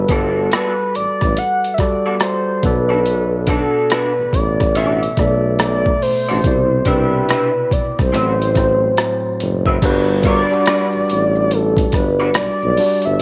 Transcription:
Already playing: G3 F#4 A4 B4
0.08 G1 B3 F#4 A4 D5, kick, closed hi-hat
0.13 A4
0.52 B3 F#4 A4 B4 D5, cross-stick, closed hi-hat
0.95 A1 D5, closed hi-hat
1.21 A1, kick, cross-stick
1.37 F#5, closed hi-hat
1.64 closed hi-hat
1.74 E5
1.78 G3 F#4 A4 D5, kick, cross-stick, closed hi-hat
1.82 D5
2.06 B3 F#4 A4 D5
2.20 C5, cross-stick, closed hi-hat
2.63 B1 B2 B3 A4 B4 D5, kick, closed hi-hat
2.89 D4 F#4 A4 D5
3.06 closed hi-hat
3.47 D4 F#4 A4 D5, kick, closed hi-hat
3.90 D4 F#4 A4 B4 D5, cross-stick, closed hi-hat
4.19 A1
4.33 A1 D5, kick, closed hi-hat
4.60 kick, cross-stick
4.75 D4 F#4 A4 D5 E5, closed hi-hat
5.03 closed hi-hat
5.17 B1 B2 A3 A4 D5 E5, kick, cross-stick, closed hi-hat
5.59 D5, cross-stick, closed hi-hat
5.86 kick
6.02 A1 C5, open hi-hat
6.29 A1 D4 F#4 A4 D5
6.44 C2 B2 C3 E4 D5, kick, closed hi-hat
6.85 C2 D4 G4 B4 E5, kick, closed hi-hat
7.28 D4 G4 B4 E5, cross-stick, closed hi-hat
7.71 C2 D5, kick, closed hi-hat
7.99 C2 C5, kick, cross-stick
8.13 A1 A2 F#3 C4 F#4 B4 C5 E5, closed hi-hat
8.42 closed hi-hat
8.55 A2 F#3 C4 C5, kick, cross-stick, closed hi-hat
8.97 cross-stick, closed hi-hat
9.40 F#1, closed hi-hat
9.66 C4 F#4 B4 E5, kick
9.82 G1 G3 D4 F#4 B4, kick, closed hi-hat, crash, maracas
10.08 maracas
10.23 C#4 F4 A#4 C#5 D5, kick, closed hi-hat, maracas
10.41 D4 F#4 B4 D5
10.51 G3 D4 F#4 D5, maracas
10.66 D4 F#4 B4 D5, finger snap, cross-stick, closed hi-hat, maracas
10.92 A1, maracas
11.10 A1, closed hi-hat, maracas
11.35 maracas
11.51 A4, closed hi-hat, maracas
11.77 kick, closed hi-hat, maracas
11.92 G1 B4, kick, cross-stick, closed hi-hat
12.20 D4 F#4 B4 D5, maracas
12.34 B1 D5, finger snap, cross-stick, closed hi-hat, maracas
12.62 B1, maracas
12.77 G3 D4 F#4 D5, open hi-hat
13.02 G1 E5, closed hi-hat, maracas

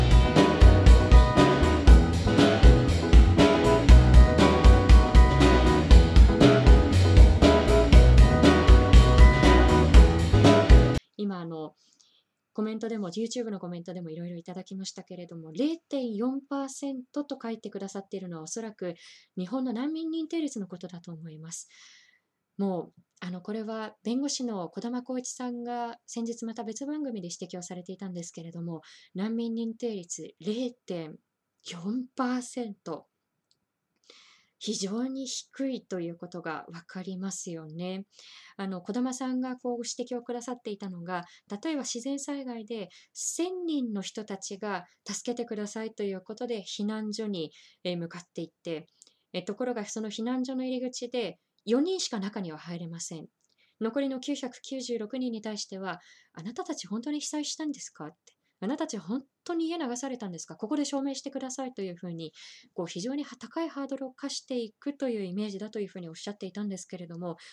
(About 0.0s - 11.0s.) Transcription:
Already playing: B1
0.10 F#4 B4 D#5, kick, closed hi-hat
0.23 D#2 B3 D#4 F#4 B4
0.36 D#4 F#4 B4 D#5, snare, closed hi-hat
0.60 F#2 B3 D#4 F#4 B4, kick, closed hi-hat
0.86 D#4 F#4 B4, kick, closed hi-hat
1.00 B3 D#4 F#4 B4
1.11 B1 F#4 B4 D#5, kick, closed hi-hat
1.35 C#2 D#4 F#4 B4 D#5, snare, closed hi-hat
1.50 B3 D#4 F#4 B4, snare
1.61 D#2 D#4 F#4 B4 D#5, closed hi-hat
1.87 E2 B3 E4 G#4 B4, kick, closed hi-hat
2.13 closed hi-hat
2.25 G#2 B3 E4 G#4 B4, snare
2.37 E4 G#4 B4 E5, snare, closed hi-hat
2.63 B2 B3 E4 G#4 B4, kick, closed hi-hat
2.87 E2, closed hi-hat
3.02 B3 E4 G#4 B4
3.13 kick, closed hi-hat
3.25 F#2
3.37 E2 E4 G#4 B4 E5, snare, closed hi-hat
3.51 B3 E4 G#4 B4, snare
3.63 A#1 E4 G#4 B4 E5, closed hi-hat
3.89 B1 B3 D#4 F#4 B4, kick, closed hi-hat
4.12 F#4 B4 D#5, kick, closed hi-hat
4.26 D#2 B3 D#4 F#4 B4
4.38 D#4 F#4 B4 D#5, snare, closed hi-hat
4.64 F#2 B3 D#4 F#4 B4, kick, closed hi-hat
4.89 D#4 F#4 B4, kick, closed hi-hat
5.02 B3 D#4 F#4 B4
5.14 B1 F#4 B4 D#5, kick, closed hi-hat
5.27 C#2, snare
5.39 B1 D#4 F#4 B4 D#5, snare, closed hi-hat
5.52 B3 D#4 F#4 B4, snare
5.64 D#2 D#4 F#4 B4 D#5, closed hi-hat
5.90 E2 B3 E4 G#4 B4, kick, closed hi-hat
6.16 kick, closed hi-hat
6.28 G#2 B3 E4 G#4 B4
6.40 B2 E4 G#4 B4 E5, snare, closed hi-hat
6.66 B3 E4 G#4 B4, kick, closed hi-hat
6.78 E2
6.91 F#2, closed hi-hat
7.04 B3 E4 G#4 B4
7.17 D#4 B4, kick, closed hi-hat
7.29 E2
7.41 D#2 E4 F#4 G#4 B4 D#5 E5, snare, closed hi-hat
7.66 A#1 E4 G#4 B4 E5, closed hi-hat
7.92 B1 B3 D#4 F#4 B4, kick, closed hi-hat
8.17 F#4 B4 D#5, kick, closed hi-hat
8.30 D#2 B3 D#4 F#4 B4
8.43 D#4 F#4 B4 D#5, snare, closed hi-hat
8.67 F#2 B3 D#4 F#4 B4, kick, closed hi-hat
8.92 B1 D#4 F#4 B4, kick, closed hi-hat
9.05 B3 D#4 F#4 B4
9.18 F#4 B4 D#5, kick, closed hi-hat
9.31 C#2, snare
9.43 B1 D#4 F#4 B4 D#5, snare, closed hi-hat
9.57 B3 D#4 F#4 B4
9.68 D#2 D#4 F#4 B4 D#5, closed hi-hat
9.94 E2 B3 E4 G#4 B4, kick, closed hi-hat
10.19 closed hi-hat
10.32 G#2 B3 E4 G#4 B4, snare
10.43 E4 G#4 B4 E5, snare, closed hi-hat
10.69 B2 B3 E4 G#4 B4, kick, closed hi-hat
10.94 closed hi-hat

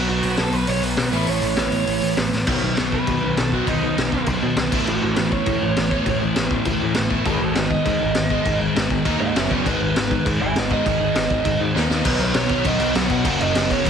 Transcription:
Already playing: B2 F#3 B3
0.09 B1 F#4
0.23 B1, open hi-hat
0.37 B1 A4, snare, open hi-hat
0.53 B1 B4, open hi-hat
0.67 B1 C#5, open hi-hat
0.82 B1 B4, open hi-hat
0.97 B1, snare, open hi-hat
1.12 A1 A2 E3 A3 C#4 E4 B4, open hi-hat
1.27 A1 C#5, open hi-hat
1.42 A1, open hi-hat
1.56 A1, snare, open hi-hat
1.71 A1, open hi-hat
1.87 A1, open hi-hat
2.01 A1, open hi-hat
2.17 A1, snare, open hi-hat
2.32 A1, snare
2.47 B1 B2 D#3 F#3 B3, kick, crash
2.62 B1 B2 D#3
2.77 B1 B2 D#3, snare, crash
2.92 B2 D#3 B4, kick
3.07 B2 D#3, kick, crash
3.22 B1 B2 D#3
3.37 B1 B2 D#3 A4, snare, crash
3.52 B2 D#3 F#3 F#4, kick
3.67 B1 B2 D#3 F#3 B3 D#4, kick, crash
3.83 B2 D#3
3.98 B1 B2 D#3, snare, crash
4.12 B1 B2 D#3, kick
4.26 B1 B2 D#3, kick, crash
4.42 B2 D#3
4.57 B1 B2 D#3, snare, crash
4.71 A1 A2 E3 A3, kick, crash
4.86 A1 A2 E3 F#4 B4, crash
5.02 A1 A2 E3 F#4 A4
5.15 A1 A2 E3 A3 F#4, snare, crash
5.32 A2 E3 C#5, kick
5.46 A2 E3, kick, crash
5.62 A1 A2 E3
5.77 A1 A2 E3, snare, crash
5.91 A2 E3 A3, kick
6.06 A1 A2 E3, kick, crash
6.21 A2 E3
6.36 A1 A2 E3, snare, crash
6.51 A1 A2 E3, kick
6.65 A1 A2 E3, kick, crash
6.80 A2 E3
6.95 A1 A2 E3, snare, crash
7.09 A1 A2 E3 A3, kick
7.25 G#1 G#2 D#3 G#3 G#4 B4, kick, crash
7.41 G#1 G#2 D#3 F#4 A4
7.54 G#1 G#2 D#3 D#4 F#4, snare, crash
7.70 G#2 D#3 D#5, kick
7.85 G#2 D#3, kick, crash
8.00 G#1 G#2 D#3
8.15 G#1 G#2 D#3, snare, crash
8.30 G#2 D#3 G#3, kick
8.45 G#1 G#2 D#3 G#3, kick, crash
8.60 G#2 D#3
8.75 G#1 G#2 D#3, snare, crash
8.90 G#1 G#2 D#3, kick
9.05 D#2 D#3 A#3 D#4, kick, crash
9.20 G#2 D#3 A#3 D#5 F#5
9.35 F#1 F#2 C#3 F#3 C#4 F#4 C#5 E5, snare, crash
9.50 F#1 F#3 C#4 F#4 B4 D5, kick
9.66 G#1 G#2 D#3 G#3 B4, kick, crash
9.81 G#1 G#2 D#3
9.96 G#1 G#2 D#3, snare, crash
10.11 G#2 D#3, kick
10.26 G#2 D#3, kick, crash
10.41 G#1 G#2 D#3 E5 G#5
10.56 G#1 G#2 D#3 D#5 F#5, snare, crash
10.71 G#2 D#3 G#3 D#5, kick
10.86 G#1 G#2 D#3 G#3, kick, crash
11.00 G#2 D#3
11.15 G#1 G#2 D#3, snare, crash
11.30 G#1 G#2 D#3, kick
11.45 G#1 G#2 D#3, kick, crash
11.60 G#2 D#3
11.75 D#2 D#3 A#3 D#4, snare
11.89 D#2 D#3 A#3 D#4, snare
12.03 B1 B2 F#3 B3 D#4, kick, crash
12.07 B4
12.20 B1 B4, crash
12.34 B1 C#5, snare, crash
12.49 B1 B2 F#3 B3, kick, crash
12.64 B1 B2 F#3 B3 D#4 D#5, kick, crash
12.80 B1, crash
12.95 B1 F#5, snare, crash
13.10 B1 F#5, kick, crash
13.23 F#1 F#2 C#3 F#3 A#3 C#4, kick, crash
13.40 F#1 D#5, crash
13.55 F#1, snare, crash
13.70 F#1 F#2 C#3 F#3 C#5, kick, crash
13.84 F#1 F#2 C#3 F#3 A#3, kick, crash

